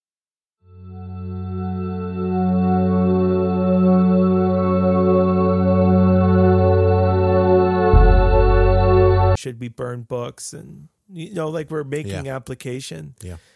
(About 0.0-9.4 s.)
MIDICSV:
0, 0, Header, 1, 5, 480
1, 0, Start_track
1, 0, Key_signature, 3, "minor"
1, 0, Tempo, 500000
1, 8984, End_track
2, 0, Start_track
2, 0, Title_t, "Ambient pad"
2, 0, Program_c, 0, 92
2, 561, Note_on_c, 0, 66, 71
2, 1556, Note_on_c, 0, 73, 73
2, 4249, Note_on_c, 0, 78, 66
2, 4793, Note_on_c, 0, 81, 66
2, 8984, Note_off_c, 0, 66, 0
2, 8984, Note_off_c, 0, 73, 0
2, 8984, Note_off_c, 0, 78, 0
2, 8984, Note_off_c, 0, 81, 0
2, 8984, End_track
3, 0, Start_track
3, 0, Title_t, "Ambient pad"
3, 0, Program_c, 1, 92
3, 549, Note_on_c, 1, 69, 76
3, 8984, Note_off_c, 1, 69, 0
3, 8984, End_track
4, 0, Start_track
4, 0, Title_t, "Synth drone"
4, 0, Program_c, 2, 95
4, 573, Note_on_c, 2, 54, 64
4, 582, Note_on_c, 2, 42, 65
4, 8984, Note_off_c, 2, 42, 0
4, 8984, Note_off_c, 2, 54, 0
4, 8984, End_track
5, 0, Start_track
5, 0, Title_t, "Drums"
5, 7612, Note_on_c, 9, 35, 58
5, 7708, Note_off_c, 9, 35, 0
5, 8984, End_track
0, 0, End_of_file